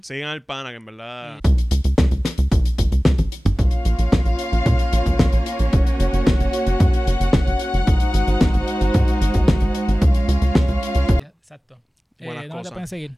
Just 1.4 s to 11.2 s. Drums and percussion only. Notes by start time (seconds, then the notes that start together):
1.44 kick, closed hi-hat
1.58 closed hi-hat
1.71 closed hi-hat
1.84 closed hi-hat
1.98 kick, snare, closed hi-hat
2.11 closed hi-hat
2.25 snare, closed hi-hat
2.38 closed hi-hat
2.52 kick, closed hi-hat
2.65 closed hi-hat
2.78 kick, closed hi-hat
2.92 closed hi-hat
3.05 kick, snare, closed hi-hat, high tom
3.18 closed hi-hat, high tom
3.32 closed hi-hat
3.46 closed hi-hat, mid tom
3.59 kick, closed hi-hat
3.71 closed hi-hat
3.85 closed hi-hat
3.99 closed hi-hat
4.12 kick, snare, closed hi-hat
4.25 closed hi-hat
4.39 closed hi-hat
4.53 closed hi-hat
4.66 kick, closed hi-hat
4.79 closed hi-hat
4.93 closed hi-hat
5.06 kick, closed hi-hat
5.19 kick, snare, closed hi-hat
5.32 closed hi-hat
5.46 closed hi-hat
5.59 closed hi-hat
5.73 kick, closed hi-hat
5.87 closed hi-hat
6.00 closed hi-hat
6.14 closed hi-hat
6.27 kick, snare, closed hi-hat
6.40 closed hi-hat
6.53 closed hi-hat
6.67 closed hi-hat
6.80 kick, closed hi-hat
6.93 closed hi-hat
7.07 closed hi-hat
7.21 closed hi-hat
7.33 kick, snare, closed hi-hat
7.47 closed hi-hat
7.59 closed hi-hat
7.74 closed hi-hat
7.87 kick, closed hi-hat
8.00 closed hi-hat
8.14 closed hi-hat
8.28 closed hi-hat
8.41 kick, snare, closed hi-hat
8.54 closed hi-hat
8.67 closed hi-hat
8.81 closed hi-hat
8.94 kick, closed hi-hat
9.08 closed hi-hat
9.22 closed hi-hat
9.34 kick, closed hi-hat
9.48 kick, snare, closed hi-hat
9.60 closed hi-hat
9.75 closed hi-hat
9.89 closed hi-hat
10.02 kick, closed hi-hat
10.14 closed hi-hat
10.29 closed hi-hat
10.42 closed hi-hat
10.55 kick, snare, closed hi-hat
10.68 closed hi-hat
10.83 closed hi-hat
10.95 closed hi-hat
11.09 kick, closed hi-hat